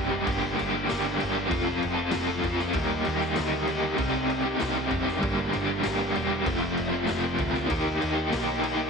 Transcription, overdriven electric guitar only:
Already playing: G3 C4
0.09 D#4 G4
0.13 C4
0.23 G2 D3 G3 A#3
0.27 D4 G4
0.54 G3 A#3 D4
0.59 G4
0.70 D4 G4
0.74 G3 A#3
0.85 G2 D3 G3 A#3 D4
0.89 G4
1.16 G3 A#3 D4
1.21 G4
1.32 A#3 D4 G4
1.37 G3
1.46 F3 C4 F4
1.51 A4
1.64 F4 A4
1.68 C4
1.94 C4 F4 A4
2.10 F3 C4 F4
2.15 A4
2.27 F4 A4
2.32 C4
2.41 F3 C4 F4
2.46 A4
2.57 F4 A4
2.61 C4
2.73 D#3 G3 A#3 D#4
2.78 G4
3.04 G3 A#3
3.08 D#4 G4
3.19 D#4 G4
3.24 A#3
3.34 D#3 G3 A#3
3.38 D#4 G4
3.67 G3 A#3 D#4
3.72 G4
3.80 D#4 G4
3.85 A#3
3.96 C3 G3 C4 D#4
4.02 G4
4.10 D#4 G4
4.14 C4
4.42 D#4 G4
4.47 C4
4.56 C3 G3 C4
4.61 D#4 G4
4.72 D#4 G4
4.78 C4
4.87 G3 C4 D#4
4.93 G4
5.03 C4 D#4 G4
5.18 G2 D3 G3 A#3 G4
5.22 D4
5.49 G3 A#3 D4
5.54 G4
5.64 A#3 D4 G4
5.69 G3
5.80 G2 D3 G3 A#3
5.84 D4 G4
6.12 G3 A#3 D4
6.16 G4
6.27 G3 A#3 D4 G4
6.42 F2 C3 F3 A3 C4
6.47 F4
6.59 A3 C4 F4
6.64 F3
6.89 A3 C4 F4
6.94 F3
7.05 F2 C3 F3 A3 C4
7.10 F4
7.20 A3 C4 F4
7.25 F3
7.35 F3 A3 C4
7.39 F4
7.50 A3 C4 F4
7.55 F3
7.66 D#3 A#3 D#4
7.70 G4
7.96 D#3 A#3 D#4
8.01 G4
8.13 D#4 G4
8.17 A#3
8.28 D#3 A#3 D#4
8.33 G4
8.59 D#3 A#3 D#4
8.65 G4
8.74 D#4 G4
8.78 A#3

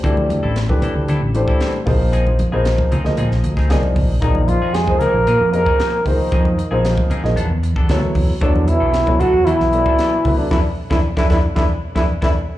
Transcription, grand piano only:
0.03 E3 A3 D4 G4 D5
0.68 E3 A3 D4 G4 B4
1.34 E3 A3 D4 G4 C5
1.86 F3 A#3 D#4 G#4 C5
2.52 F3 A#3 D#4 G#4 C5
3.04 F3 A#3 D#4 G#4 D#5
3.69 F3 A#3 D#4 G#4 D5 G#5
4.22 F3 A#3 D#4 G#4 D5
4.88 F3 A#3 D#4 G#4 C5
5.53 F3 A#3 D#4 G#4 D#5
6.06 F3 A#3 D#4 G#4 C5
6.71 F3 A#3 D#4 G#4 C5
7.24 F3 A#3 D#4 G#4 D#5
7.89 F#3 B3 E4 A4 C#5
8.41 F#3 B3 E4 A4 C#5
9.07 F#3 B3 E4 A4 C#5
9.73 F#3 B3 E4 A4 D5
10.24 F#3 B3 E4 A4 B4
10.51 D4 E4 A4
10.90 D4 E4 A4
11.17 D4 E4 A4
11.30 D4 E4 A4
11.57 D4 E4 A4
11.95 D4 E4 A4
12.22 D4 E4 A4

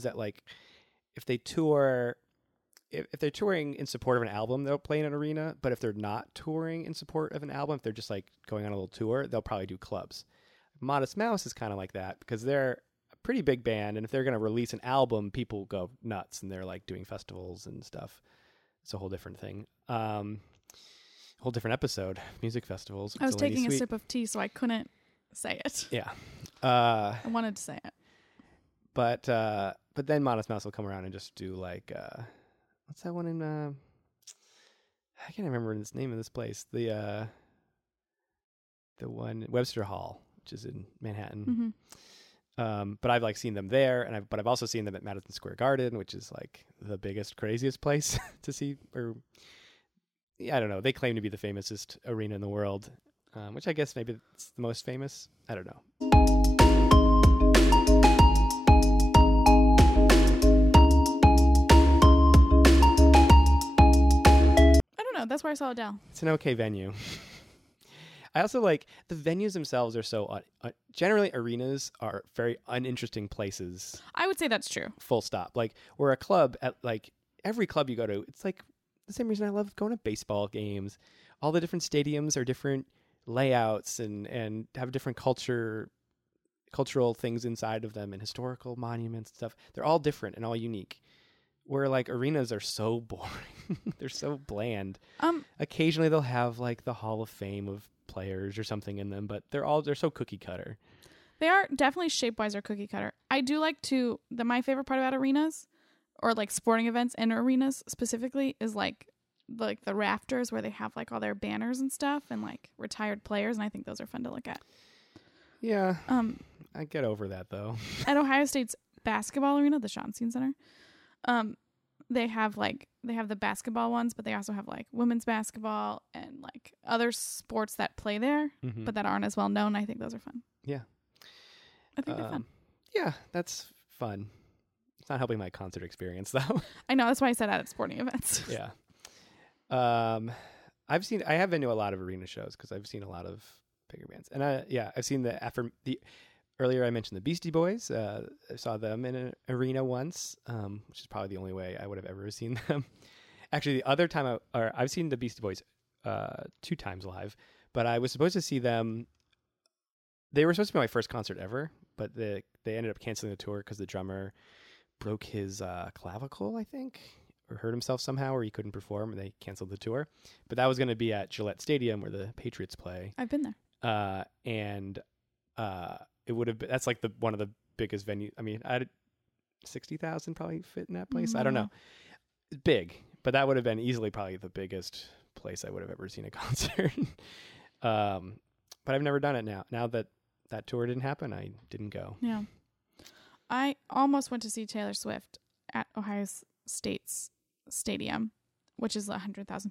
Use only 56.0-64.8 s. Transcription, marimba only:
56.13 C4 D#4 G#4 D#5
56.59 C4 D#4 G#4 D#5
56.91 C4 D#4 G#4 D#5
57.40 C4 D#4 G#4 D#5
57.87 C4 D#4 G#4 D#5
58.67 C4 D#4 G#4 D#5
59.14 C4 D#4 G#4 D#5
59.46 C4 D#4 G#4 D#5
59.95 C4 D#4 G#4 D#5
60.42 C4 D#4 G#4 D#5
60.74 C#4 E4 G#4 D#5
61.23 C#4 E4 G#4 D#5
61.70 C#4 E4 G#4 D#5
62.02 C#4 E4 G#4 D#5
62.50 C#4 E4 G#4 D#5
62.98 C#4 E4 G#4 D#5
63.78 C#4 E4 G#4 D#5
64.25 C#4 E4 G#4 D#5
64.57 C#4 E4 G#4 E5

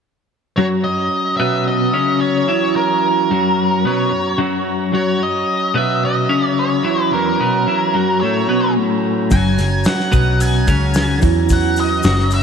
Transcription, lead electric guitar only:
0.56 C#5
0.84 D#5
1.37 E5
1.68 D#5
2.21 C#5
2.76 A#4
3.87 C#5
4.95 C#5
5.23 D#5
5.77 E5
6.05 D#5
6.49 C#5
6.59 C#5
7.13 A#4
8.21 C#5
9.32 G#5
9.87 F#5
10.42 G#5
11.53 F#5
11.80 D#5
12.34 E5

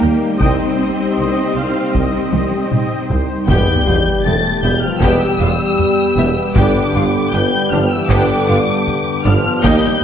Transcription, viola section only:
0.02 A#4 G5
0.40 D#5 G5
1.18 D#5
1.57 F5
1.95 D#5
2.33 D#5
2.72 D#5
3.11 C5
3.49 B3 G4
3.87 B3 G4
4.26 B3 G4
4.64 B3 G4
5.02 B3 G4
5.41 B3 G4
6.18 B3 G4
6.56 B3 D4
6.95 B3 D4
7.33 B3 D4
7.72 B3 D4
8.11 B3 D4
8.49 B3 D4
9.26 B3 D4
9.64 A#3 D#4

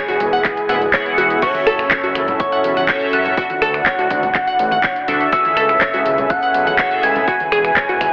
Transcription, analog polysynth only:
0.69 B3 E4 G#4 E5
0.93 B3 E4 G#4 F#5
1.42 C#4 F#4 A4 E5
2.89 C#4 F#4 A4 E5
3.37 D4 F#4 A4 E5
5.08 D4 F#4 A4 E5
5.33 C#4 G#4 A4
6.79 C#4 G#4 A4 E5
7.28 B3 E4 G#4 E5

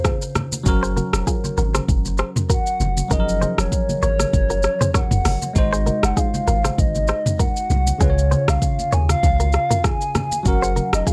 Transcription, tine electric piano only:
Already playing: C#3 C#4 F4 G#4
0.63 F#3 C#4 F#4
0.68 A#4
3.08 F3 F#3 C#4
3.13 G#4
3.20 A#4
5.53 G#3 D#4 F#4
5.58 C5
7.98 C#3 C#4 F4
8.03 B4
8.10 C#5
10.43 F#3 C#4 F#4
10.48 A#4

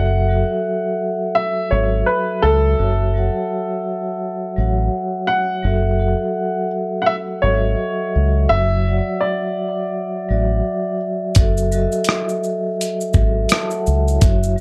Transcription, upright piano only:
Already playing: F#5
1.35 E5
1.71 C#5
2.06 B4
2.42 A4
5.27 F#5
7.02 F#5
7.06 E5
7.42 C#5
8.49 E5
9.21 D5

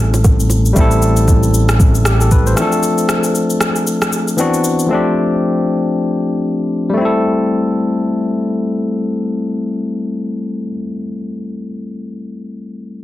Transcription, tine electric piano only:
Already playing: G3 A3 C4 E4 A4
0.73 G3 A3 C4
0.79 E4 A4
2.06 G4
2.21 A4
2.32 B4
2.47 C5
2.54 E3 A3 C4
2.60 F3 D4 A4
4.37 E3 B3 C4 D4 F#4
4.87 F3 A3 C4
4.93 D4 G4
6.90 G3 A3
6.97 C4 E4
7.05 A4

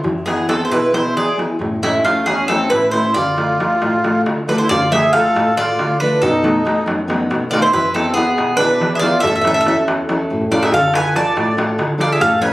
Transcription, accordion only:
0.26 B3
0.48 C4
0.67 E4
0.71 E4
0.95 E4
1.17 G#4
1.82 G#3
2.05 A3
2.28 C#4
2.50 C4
2.72 E4
2.94 E4
3.16 F4
4.50 D4
4.60 E4
4.71 F4
4.94 G#4
5.15 A4
5.59 F4
6.02 D4
6.24 D#4
7.51 F4
7.63 E4
7.72 E4
7.94 C4
8.14 B3
8.57 D4
8.96 F4 G#4
9.23 A4
10.53 F4
10.63 G#4
10.74 A4
10.95 B4
11.17 D5
12.01 F4
12.12 G#4
12.23 A4
12.43 B4

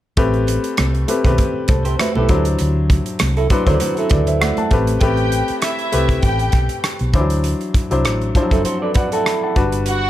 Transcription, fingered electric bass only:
0.18 A1
0.79 C2
1.25 B1
1.69 C2
2.17 B1
2.30 D2
2.61 D2
3.21 C2
3.67 D2
4.11 D2
4.72 A1
5.02 A1
5.50 muted fingered electric bass stroke
5.94 C2
6.24 A1
6.54 B1
7.01 B1
7.14 D2
7.75 muted fingered electric bass stroke
7.91 C2
8.06 A1
8.52 F#1
9.57 G1

